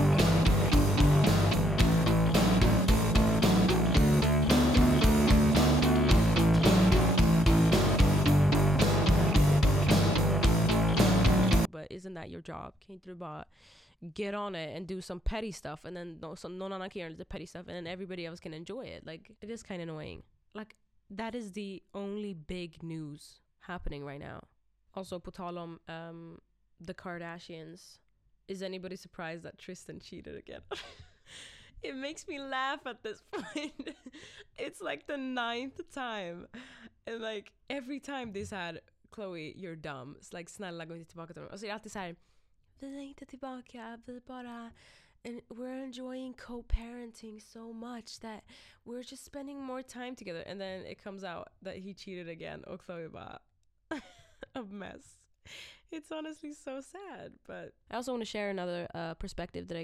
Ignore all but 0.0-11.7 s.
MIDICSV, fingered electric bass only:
0, 0, Header, 1, 2, 480
1, 0, Start_track
1, 0, Tempo, 539568
1, 1610, Time_signature, 4, 2, 24, 8
1, 10367, End_track
2, 0, Start_track
2, 0, Title_t, "Fingered electric bass"
2, 0, Program_c, 0, 33
2, 0, Note_on_c, 0, 31, 72
2, 121, Note_off_c, 0, 31, 0
2, 169, Note_on_c, 0, 31, 79
2, 356, Note_off_c, 0, 31, 0
2, 412, Note_on_c, 0, 31, 77
2, 597, Note_off_c, 0, 31, 0
2, 646, Note_on_c, 0, 31, 81
2, 833, Note_off_c, 0, 31, 0
2, 886, Note_on_c, 0, 31, 71
2, 1073, Note_off_c, 0, 31, 0
2, 1131, Note_on_c, 0, 31, 81
2, 1316, Note_off_c, 0, 31, 0
2, 1379, Note_on_c, 0, 31, 82
2, 1561, Note_off_c, 0, 31, 0
2, 1598, Note_on_c, 0, 33, 83
2, 1787, Note_off_c, 0, 33, 0
2, 1831, Note_on_c, 0, 33, 72
2, 2023, Note_off_c, 0, 33, 0
2, 2075, Note_on_c, 0, 33, 83
2, 2449, Note_off_c, 0, 33, 0
2, 2563, Note_on_c, 0, 33, 81
2, 2749, Note_off_c, 0, 33, 0
2, 2801, Note_on_c, 0, 33, 68
2, 2988, Note_off_c, 0, 33, 0
2, 3050, Note_on_c, 0, 33, 85
2, 3233, Note_off_c, 0, 33, 0
2, 3282, Note_on_c, 0, 33, 80
2, 3468, Note_off_c, 0, 33, 0
2, 3529, Note_on_c, 0, 38, 83
2, 3712, Note_off_c, 0, 38, 0
2, 3751, Note_on_c, 0, 38, 75
2, 3940, Note_off_c, 0, 38, 0
2, 3979, Note_on_c, 0, 38, 77
2, 4173, Note_off_c, 0, 38, 0
2, 4234, Note_on_c, 0, 38, 74
2, 4422, Note_off_c, 0, 38, 0
2, 4484, Note_on_c, 0, 38, 78
2, 4668, Note_off_c, 0, 38, 0
2, 4711, Note_on_c, 0, 38, 66
2, 4900, Note_off_c, 0, 38, 0
2, 4931, Note_on_c, 0, 38, 79
2, 5128, Note_off_c, 0, 38, 0
2, 5177, Note_on_c, 0, 38, 77
2, 5433, Note_on_c, 0, 33, 81
2, 5447, Note_off_c, 0, 38, 0
2, 5621, Note_off_c, 0, 33, 0
2, 5659, Note_on_c, 0, 33, 75
2, 5852, Note_off_c, 0, 33, 0
2, 5903, Note_on_c, 0, 33, 79
2, 6280, Note_off_c, 0, 33, 0
2, 6391, Note_on_c, 0, 33, 76
2, 6580, Note_off_c, 0, 33, 0
2, 6636, Note_on_c, 0, 33, 72
2, 6823, Note_off_c, 0, 33, 0
2, 6863, Note_on_c, 0, 30, 76
2, 7055, Note_off_c, 0, 30, 0
2, 7117, Note_on_c, 0, 31, 78
2, 7304, Note_off_c, 0, 31, 0
2, 7346, Note_on_c, 0, 31, 81
2, 7537, Note_off_c, 0, 31, 0
2, 7578, Note_on_c, 0, 31, 77
2, 7773, Note_off_c, 0, 31, 0
2, 7814, Note_on_c, 0, 31, 78
2, 8010, Note_off_c, 0, 31, 0
2, 8073, Note_on_c, 0, 31, 80
2, 8263, Note_off_c, 0, 31, 0
2, 8324, Note_on_c, 0, 31, 78
2, 8509, Note_off_c, 0, 31, 0
2, 8564, Note_on_c, 0, 31, 73
2, 8750, Note_off_c, 0, 31, 0
2, 8775, Note_on_c, 0, 31, 83
2, 8973, Note_off_c, 0, 31, 0
2, 9031, Note_on_c, 0, 31, 78
2, 9223, Note_off_c, 0, 31, 0
2, 9287, Note_on_c, 0, 33, 78
2, 9473, Note_off_c, 0, 33, 0
2, 9511, Note_on_c, 0, 33, 76
2, 9704, Note_off_c, 0, 33, 0
2, 9764, Note_on_c, 0, 33, 76
2, 10139, Note_off_c, 0, 33, 0
2, 10251, Note_on_c, 0, 33, 77
2, 10367, Note_off_c, 0, 33, 0
2, 10367, End_track
0, 0, End_of_file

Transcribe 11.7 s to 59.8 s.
But isn't that your job? Inte du bara get on it and do some petty stuff and then no, so någon annan kan göra lite petty stuff and then everybody else can enjoy it. Like it is kind of annoying. Like that is the only big news happening right now. Also, på tal om um, the Kardashians, is anybody surprised that Tristan cheated again? it makes me laugh at this point. it's like the ninth time. And like every time they said Chloe, you're dumb. It's like snälla gå inte tillbaka till dem. Och så är det alltid så här, vi är inte tillbaka, vi bara and we're enjoying co-parenting so much that we're just spending more time together. And then it comes out that he cheated again. Bara, a mess. It's honestly so sad, but I also want to share another uh, perspective that I